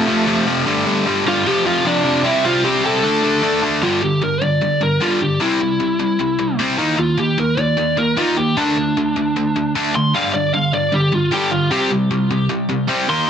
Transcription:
Already playing: A3 A4
0.07 F2 C3 F3
0.27 F2 C3 F3
0.46 F2 C3 F3
0.66 G2 D3 G3
0.86 G2 D3 G3
1.06 G2 D3 G3
1.26 G2 D3 G3 F4 F5
1.46 F2 C3 F3 G4 G5
1.66 F2 C3 F3 F4 F5
1.85 F2 C3 F3 D4 D5
2.05 F2 C3 F3
2.24 C3 G3 C4 E4 E5
2.44 C3 G3 C4 F4 F5
2.64 C3 G3 C4 G4 G5
2.84 C3 G3 C4 A4 A5
3.03 D3 A3 D4
3.23 D3 A3 D4
3.42 D3 A3 D4
3.63 D3 A3 D4
3.82 G2 D3 G3 F4
4.02 G2 D3 G4
4.22 G2 D3 A#4
4.42 G2 D3 D5
4.62 G2 D3
4.81 G2 D3 A#4
5.00 G2 D3 G3 F4
5.21 G2 D3 G4
5.40 C3 G3 C4 E4
5.60 C3 G3
5.80 C3 G3
5.99 C3 G3
6.19 C3 G3
6.39 C3 G3
6.59 C3 G3 C4
6.78 D#3 A#3 D#4
6.98 D#3 A#3 F4
7.18 D#3 A#3 G4
7.38 D#3 A#3 A#4
7.57 D#3 A#3 D5
7.77 D#3 A#3
7.97 D#3 A#3 A#4
8.17 D#3 A#3 D#4 F4
8.37 D#3 A#3 G4
8.57 D3 A3 D4
8.77 D3 A3
8.97 D3 A3
9.16 D3 A3
9.36 D3 A3
9.56 D3 A3
9.75 D3 A3 D4
9.95 D3 A3 C6
10.15 G2 D3 G3 F5
10.34 G2 D3 D5
10.54 G2 D3 F5
10.73 G2 D3 D5
10.92 G2 D3 G4
11.12 G2 D3 F4
11.31 G2 D3 G3 G4
11.51 G2 D3 F4
11.71 C3 G3 C4 G4
11.91 C3 G3
12.11 C3 G3
12.31 C3 G3
12.49 C3 G3
12.70 C3 G3
12.89 C3 G3 C4
13.09 D#3 A#3 D#4 C6

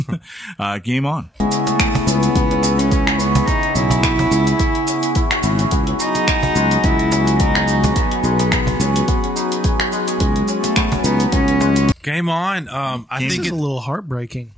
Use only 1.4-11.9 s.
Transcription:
Already playing: C#3 G#3 B3 C#4 E4 G#4 C#5
1.52 C#5, shaker
1.67 A3 G#4, cajon slap, closed hi-hat, shaker
1.80 finger snap, kick, closed hi-hat, shaker
1.95 cajon bass, cajon slap, closed hi-hat
2.07 C#2 B3 C#4, shaker
2.23 closed hi-hat, shaker
2.35 C#2 B3, kick, closed hi-hat, shaker
2.51 C#4, closed hi-hat
2.63 E4, cajon slap, shaker
2.78 C#4, closed hi-hat, shaker
2.91 G#4, kick, closed hi-hat, shaker
3.07 finger snap
3.18 B3 C#5, shaker
3.35 G#4, cajon bass, cajon slap, closed hi-hat, shaker
3.46 D#4, kick, closed hi-hat, shaker
3.63 closed hi-hat
3.74 B1 C#4 E4, shaker
3.90 cajon bass, cajon slap, closed hi-hat, shaker
4.03 B3, finger snap, kick, closed hi-hat, shaker
4.19 C#4, cajon bass, closed hi-hat
4.31 C#2 E4, shaker
4.47 closed hi-hat, shaker
4.59 G#4, kick, closed hi-hat, shaker
4.75 closed hi-hat
4.87 C#4, shaker
5.03 closed hi-hat, shaker
5.15 E4, kick, closed hi-hat, shaker
5.31 F#4, finger snap, closed hi-hat
5.43 G#1 E4, shaker
5.59 C#4, closed hi-hat, shaker
5.71 C#2 F#3 B3 F#4 G#4, kick, closed hi-hat, shaker
5.87 C#4, closed hi-hat
6.00 D#4, shaker
6.15 cajon slap, closed hi-hat, shaker
6.28 G#4, finger snap, kick, closed hi-hat, shaker
6.42 cajon bass, cajon slap, closed hi-hat
6.56 C#2 G#3, shaker
6.71 G#4, closed hi-hat, shaker
6.84 C#2 E4, kick, closed hi-hat, shaker
6.99 closed hi-hat
7.12 C#4, cajon slap, shaker
7.27 closed hi-hat, shaker
7.40 B3 D#4, kick, closed hi-hat, shaker
7.55 C#4, finger snap
7.68 D#4, shaker
7.84 cajon bass, cajon slap, closed hi-hat, shaker
7.96 B3 G#4, kick, closed hi-hat, shaker
8.11 closed hi-hat
8.24 B1 G#3, shaker
8.39 G#4, cajon slap, closed hi-hat, shaker
8.52 finger snap, kick, closed hi-hat, shaker
8.67 cajon bass, closed hi-hat
8.80 C#2 C#4, shaker
8.96 closed hi-hat, shaker
9.08 B3, kick, closed hi-hat, shaker
9.23 C#4, closed hi-hat
9.36 D#4, shaker
9.52 closed hi-hat, shaker
9.64 G#4, kick, closed hi-hat, shaker
9.80 finger snap
9.92 G#3, shaker
10.08 G#4, closed hi-hat, shaker
10.20 C#2 G#3, kick, closed hi-hat, shaker
10.36 closed hi-hat
10.48 C#4, shaker
10.64 A3, cajon slap, closed hi-hat, shaker
10.76 B3, finger snap, kick, closed hi-hat, shaker
10.92 C#4, cajon bass, cajon slap, closed hi-hat
11.04 C#2 B3 D#4, shaker
11.20 closed hi-hat, shaker
11.32 C#2 C#4 G#4, kick, closed hi-hat, shaker
11.48 closed hi-hat
11.61 G#3, cajon slap, shaker
11.76 G#4, closed hi-hat, shaker
11.89 kick, closed hi-hat, shaker

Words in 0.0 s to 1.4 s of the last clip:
uh, game on.